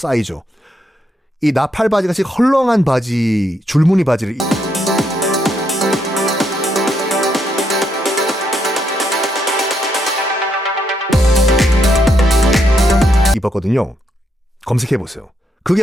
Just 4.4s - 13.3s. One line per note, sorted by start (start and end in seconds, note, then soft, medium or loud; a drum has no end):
4.40 riser medium
4.51 4.70 A1 medium
4.51 4.56 G3 loud
4.51 4.69 C4 medium
4.51 4.69 E4 medium
4.51 4.69 G4 medium
4.51 4.69 A4 medium
4.51 kick loud
4.51 snare medium
4.51 closed hi-hat medium
4.51 tambourine medium
4.63 4.74 G4 medium
4.63 closed hi-hat soft
4.63 tambourine soft
4.75 4.94 A1 medium
4.75 4.82 G3 medium
4.75 open hi-hat loud
4.86 4.91 G3 medium
4.86 5.19 C4 medium
4.86 5.19 E4 medium
4.86 5.19 G4 medium
4.86 5.19 A4 medium
4.86 closed hi-hat medium
4.86 tambourine medium
4.98 5.17 A1 medium
4.98 5.09 G4 medium
4.98 kick loud
4.98 snare medium
4.98 closed hi-hat medium
4.98 tambourine medium
5.10 5.17 G3 medium
5.10 closed hi-hat soft
5.10 tambourine soft
5.22 5.32 A1 loud
5.22 5.26 G3 loud
5.22 5.33 C4 medium
5.22 5.33 E4 medium
5.22 5.33 G4 medium
5.22 5.33 D5 medium
5.22 open hi-hat medium
5.34 5.43 A1 medium
5.34 5.44 G4 medium
5.34 closed hi-hat soft
5.34 tambourine medium
5.45 5.64 A1 medium
5.45 5.50 G3 loud
5.45 5.63 C4 medium
5.45 5.63 E4 medium
5.45 5.63 G4 medium
5.45 5.63 A4 medium
5.45 kick loud
5.45 snare medium
5.45 closed hi-hat medium
5.45 tambourine medium
5.57 5.68 G4 medium
5.57 tambourine soft
5.69 5.88 A1 medium
5.69 5.76 G3 medium
5.69 open hi-hat loud
5.81 5.85 G3 loud
5.81 6.14 C4 medium
5.81 6.14 E4 medium
5.81 6.14 G4 medium
5.81 6.14 A4 medium
5.81 closed hi-hat medium
5.81 tambourine medium
5.93 6.02 A1 medium
5.93 6.04 G4 medium
5.93 kick loud
5.93 snare medium
5.93 closed hi-hat medium
5.93 tambourine medium
6.05 6.12 G3 medium
6.05 closed hi-hat soft
6.05 tambourine soft
6.16 6.26 A1 loud
6.16 6.21 G3 medium
6.16 6.28 C4 medium
6.16 6.28 E4 medium
6.16 6.28 G4 medium
6.16 6.28 D5 medium
6.16 open hi-hat medium
6.28 6.38 A1 loud
6.28 6.38 G4 medium
6.28 closed hi-hat medium
6.28 tambourine medium
6.40 6.59 A1 medium
6.40 6.44 G3 loud
6.40 6.58 C4 medium
6.40 6.58 E4 medium
6.40 6.58 G4 medium
6.40 6.58 A4 medium
6.40 kick loud
6.40 snare medium
6.40 closed hi-hat medium
6.40 tambourine medium
6.52 6.63 G4 medium
6.52 closed hi-hat soft
6.52 tambourine soft
6.64 6.82 A1 medium
6.64 6.71 G3 medium
6.64 open hi-hat loud
6.76 6.80 G3 loud
6.76 7.08 C4 medium
6.76 7.08 E4 medium
6.76 7.08 G4 medium
6.76 7.08 A4 medium
6.76 closed hi-hat medium
6.76 tambourine medium
6.87 7.06 A1 medium
6.87 6.98 G4 medium
6.87 kick loud
6.87 snare medium
6.87 closed hi-hat medium
6.87 tambourine medium
6.99 7.06 G3 medium
6.99 closed hi-hat soft
6.99 tambourine soft
7.11 7.20 A1 loud
7.11 7.15 G3 loud
7.11 7.22 C4 medium
7.11 7.22 E4 medium
7.11 7.22 G4 medium
7.11 7.22 D5 medium
7.11 open hi-hat medium
7.23 7.32 A1 medium
7.23 7.33 G4 medium
7.23 closed hi-hat medium
7.23 tambourine medium
7.35 7.53 A1 medium
7.35 7.39 G3 loud
7.35 7.52 C4 medium
7.35 7.52 E4 medium
7.35 7.52 G4 medium
7.35 7.52 A4 medium
7.35 kick loud
7.35 snare medium
7.35 closed hi-hat medium
7.35 tambourine medium
7.46 7.57 G4 medium
7.46 tambourine soft
7.58 7.77 A1 medium
7.58 7.66 G3 medium
7.58 snare medium
7.58 open hi-hat loud
7.70 7.74 G3 loud
7.70 7.80 C4 medium
7.70 7.80 E4 medium
7.70 7.80 G4 medium
7.70 7.80 A4 medium
7.70 closed hi-hat medium
7.70 tambourine medium
7.82 7.91 A1 medium
7.82 7.86 G3 loud
7.82 7.99 C4 medium
7.82 7.99 E4 medium
7.82 7.99 G4 medium
7.82 7.99 A4 medium
7.82 kick loud
7.82 snare medium
7.82 closed hi-hat medium
7.82 tambourine medium
7.94 8.04 G4 medium
7.94 tambourine soft
8.05 8.15 A1 loud
8.05 8.13 G3 medium
8.05 snare medium
8.05 open hi-hat medium
8.17 8.27 A1 loud
8.17 8.22 G3 loud
8.17 8.27 C4 medium
8.17 8.27 E4 medium
8.17 8.27 G4 medium
8.17 8.27 A4 loud
8.17 closed hi-hat medium
8.17 tambourine medium
8.28 8.48 A1 medium
8.28 8.33 G3 loud
8.28 8.47 C4 medium
8.28 8.47 E4 medium
8.28 8.47 G4 medium
8.28 8.47 A4 medium
8.28 kick loud
8.28 snare medium
8.28 closed hi-hat medium
8.28 tambourine medium
8.41 8.52 G4 medium
8.41 closed hi-hat soft
8.41 tambourine soft
8.53 8.71 A1 medium
8.53 8.60 G3 medium
8.53 snare medium
8.53 open hi-hat loud
8.65 8.69 G3 loud
8.65 8.75 C4 medium
8.65 8.75 E4 medium
8.65 8.75 G4 medium
8.65 8.75 A4 medium
8.65 closed hi-hat medium
8.65 tambourine medium
8.76 8.95 A1 medium
8.76 8.81 G3 loud
8.76 8.94 C4 medium
8.76 8.94 E4 medium
8.76 8.94 G4 medium
8.76 8.94 A4 medium
8.76 kick loud
8.76 snare medium
8.76 closed hi-hat medium
8.76 tambourine medium
8.88 8.99 G4 medium
8.88 closed hi-hat soft
8.88 tambourine soft
9.00 9.09 A1 medium
9.00 9.07 G3 medium
9.00 snare medium
9.00 open hi-hat medium
9.12 9.21 A1 medium
9.12 9.16 G3 loud
9.12 9.22 C4 medium
9.12 9.22 E4 medium
9.12 9.22 G4 medium
9.12 9.22 A4 medium
9.12 closed hi-hat medium
9.12 tambourine medium
9.23 9.42 A1 medium
9.23 9.28 G3 loud
9.23 9.41 C4 medium
9.23 9.41 E4 medium
9.23 9.41 A4 medium
9.23 kick loud
9.23 snare medium
9.23 closed hi-hat medium
9.23 tambourine medium
9.36 9.45 G4 medium
9.36 snare medium
9.36 closed hi-hat soft
9.36 tambourine soft
9.47 9.66 A1 medium
9.47 9.52 G3 loud
9.47 9.65 C4 medium
9.47 9.65 E4 medium
9.47 9.65 G4 medium
9.47 9.65 A4 loud
9.47 snare loud
9.47 open hi-hat loud
9.59 9.69 G4 medium
9.59 snare medium
9.59 closed hi-hat medium
9.59 tambourine medium
9.71 9.80 A1 medium
9.71 9.75 G3 loud
9.71 9.88 C4 medium
9.71 9.88 E4 medium
9.71 9.88 G4 medium
9.71 9.88 A4 medium
9.71 kick loud
9.71 snare loud
9.71 closed hi-hat medium
9.71 tambourine medium
9.83 9.93 G4 medium
9.83 snare medium
9.83 closed hi-hat soft
9.83 tambourine soft
9.94 10.04 A1 loud
9.94 9.99 G3 loud
9.94 10.12 C4 medium
9.94 10.12 E4 medium
9.94 10.12 G4 medium
9.94 10.12 A4 medium
9.94 snare loud
9.94 open hi-hat medium
10.06 10.16 A1 loud
10.06 10.16 G4 medium
10.06 snare medium
10.06 closed hi-hat medium
10.06 tambourine medium
10.18 10.22 G3 loud
10.18 swell medium
10.30 10.40 G4 medium
10.42 10.46 G3 loud
10.54 10.64 G4 medium
10.65 10.70 G3 loud
10.77 10.87 G4 medium
10.89 10.93 G3 loud
11.01 11.11 G4 medium
11.12 11.31 A1 loud
11.12 11.17 G3 loud
11.12 11.30 C4 medium
11.12 11.30 E4 medium
11.12 11.30 G4 medium
11.12 11.30 A4 medium
11.12 11.85 C5 loud
11.12 kick loud
11.12 closed hi-hat medium
11.12 crash loud
11.12 tambourine medium
11.25 11.35 G4 medium
11.25 closed hi-hat soft
11.25 tambourine soft
11.35 11.55 A1 medium
11.35 11.44 G3 medium
11.35 open hi-hat loud
11.35 tambourine loud
11.48 11.52 G3 loud
11.48 11.81 C4 medium
11.48 11.81 E4 medium
11.48 11.81 G4 medium
11.48 11.81 A4 loud
11.48 closed hi-hat medium
11.48 tambourine soft
11.60 11.69 A1 medium
11.60 11.71 G4 medium
11.60 kick loud
11.60 clap loud
11.60 closed hi-hat medium
11.60 tambourine medium
11.72 11.79 G3 medium
11.72 closed hi-hat soft
11.72 tambourine soft
11.83 11.93 A1 loud
11.83 11.88 G3 loud
11.83 11.94 C4 medium
11.83 11.94 E4 medium
11.83 11.94 G4 medium
11.83 11.94 C5 medium
11.83 12.54 E5 loud
11.83 open hi-hat loud
11.83 tambourine loud
11.95 12.05 A1 loud
11.95 12.06 G4 medium
11.95 closed hi-hat medium
11.95 tambourine soft
12.07 12.26 A1 medium
12.07 12.14 G3 medium
12.07 kick loud
12.07 cross-stick medium
12.07 closed hi-hat medium
12.07 tambourine medium
12.19 12.23 G3 loud
12.19 12.30 C4 loud
12.19 12.30 E4 medium
12.19 12.30 G4 medium
12.19 12.30 A4 loud
12.19 cross-stick medium
12.19 closed hi-hat soft
12.19 tambourine soft
12.31 12.49 A1 medium
12.31 12.42 G4 medium
12.31 open hi-hat loud
12.31 tambourine loud
12.43 12.50 G3 medium
12.43 12.60 C4 medium
12.43 12.60 E4 medium
12.43 12.60 G4 medium
12.43 12.60 A4 medium
12.43 closed hi-hat medium
12.43 tambourine soft
12.54 12.73 A1 medium
12.54 12.59 G3 loud
12.54 12.79 E5 loud
12.54 kick loud
12.54 clap loud
12.54 closed hi-hat medium
12.54 tambourine medium
12.66 12.77 C4 medium
12.66 12.77 E4 medium
12.66 12.77 G4 medium
12.66 12.77 C5 medium
12.66 tambourine soft
12.78 12.87 A1 loud
12.78 12.85 G3 medium
12.78 13.03 F5 loud
12.78 open hi-hat medium
12.78 tambourine medium
12.90 12.99 A1 medium
12.90 12.94 G3 loud
12.90 closed hi-hat medium
12.90 tambourine soft
13.01 13.20 A1 medium
13.01 13.19 C4 medium
13.01 13.19 E4 medium
13.01 13.12 G4 medium
13.01 13.19 G4 medium
13.01 13.19 A4 medium
13.01 13.34 G5 loud
13.01 kick loud
13.01 closed hi-hat medium
13.01 tambourine medium
13.13 13.21 G3 medium
13.13 closed hi-hat soft
13.13 tambourine soft
13.25 13.34 A1 medium
13.25 13.29 G3 loud
13.25 open hi-hat loud
13.25 tambourine loud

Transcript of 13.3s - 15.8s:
입었거든요. 검색해 보세요. 그게